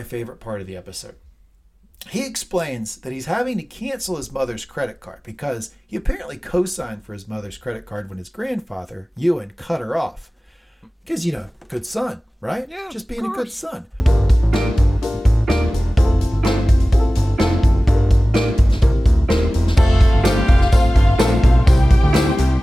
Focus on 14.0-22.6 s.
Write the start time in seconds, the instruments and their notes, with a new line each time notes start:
Already playing: upright piano C4 A4
14.06 analog synth bass G1, upright piano D4 F4 G4 A#4, kick, closed hi-hat
14.30 kick, closed hi-hat
14.43 analog synth bass A1
14.53 upright piano D4 F4 G4 A4, clean electric guitar F4 A#4 D5, snare, closed hi-hat
14.61 upright piano A#4
14.77 analog synth bass G1, kick, closed hi-hat
15.02 upright piano D4 F4 G4 A#4, closed hi-hat
15.14 analog synth bass A1
15.25 analog synth bass A1, kick, closed hi-hat
15.48 analog synth bass D#1, upright piano D4 F4 G4 A#4, clean electric guitar F4 A#4 D5, snare, closed hi-hat
15.74 analog synth bass E1, closed hi-hat
15.97 analog synth bass F1, upright piano C4 E4 F4 G#4, kick, closed hi-hat
16.04 upright piano A4
16.21 closed hi-hat
16.33 analog synth bass G1
16.43 upright piano C4 E4 F4 C5, clean electric guitar E4 A4 C5, snare, closed hi-hat
16.69 analog synth bass F1, kick, closed hi-hat
16.80 closed hi-hat
16.92 upright piano C4 E4 F4 G#4, kick, closed hi-hat
16.99 upright piano A4
17.05 analog synth bass G1
17.15 analog synth bass G1, closed hi-hat
17.38 analog synth bass F1, upright piano C4 E4 F4 A4, clean electric guitar E4 A4 C5, snare, closed hi-hat
17.63 analog synth bass F#1, kick, closed hi-hat
17.87 analog synth bass G1, upright piano D4 F4 G4 A4, kick, closed hi-hat
17.94 upright piano A#4
18.11 kick, closed hi-hat
18.23 analog synth bass A1
18.34 upright piano D4 F4 G4 A#4, clean electric guitar F4 A#4 D5, snare, closed hi-hat
18.58 analog synth bass G1, kick, closed hi-hat
18.70 snare, closed hi-hat
18.82 analog synth bass C2, upright piano C4 E4 G4 A#4, kick, closed hi-hat
18.95 analog synth bass D2
19.05 analog synth bass D2, kick, closed hi-hat
19.29 analog synth bass D#1, upright piano C4 E4 G4 A#4, clean electric guitar E4 A#4 C5, snare, closed hi-hat
19.54 analog synth bass E1, closed hi-hat
19.67 snare
19.77 analog synth bass F1, upright piano A3 C4 F4 A4 C5, horn section A3 A4, string section F4 F5, kick, crash, tambourine
20.01 kick, closed hi-hat
20.15 analog synth bass G1
20.23 horn section G3 G4, upright piano A3 C4 F4 A4 C5, clean electric guitar F4 A4 C5, snare, closed hi-hat, tambourine
20.48 analog synth bass F1, kick, closed hi-hat
20.61 snare
20.72 horn section F3 F4, upright piano A3 C4 F4 A4 C5, kick, closed hi-hat, tambourine
20.85 analog synth bass G1
20.95 analog synth bass G1, horn section F3 F4, kick, closed hi-hat
21.19 analog synth bass A#1, upright piano A3 C4 F4 A4 A#4, clean electric guitar F4 A4 C5, snare, closed hi-hat, tambourine
21.26 upright piano C5
21.44 analog synth bass B1, kick, closed hi-hat
21.66 analog synth bass C2, upright piano G3 C4 E4 G4 C5, string section G4 G5, kick, closed hi-hat, tambourine
21.90 kick, closed hi-hat
22.03 analog synth bass D2
22.13 upright piano G3 C4 E4 G4 C5, clean electric guitar E4 G4 C5, snare, closed hi-hat, tambourine
22.38 analog synth bass C2, closed hi-hat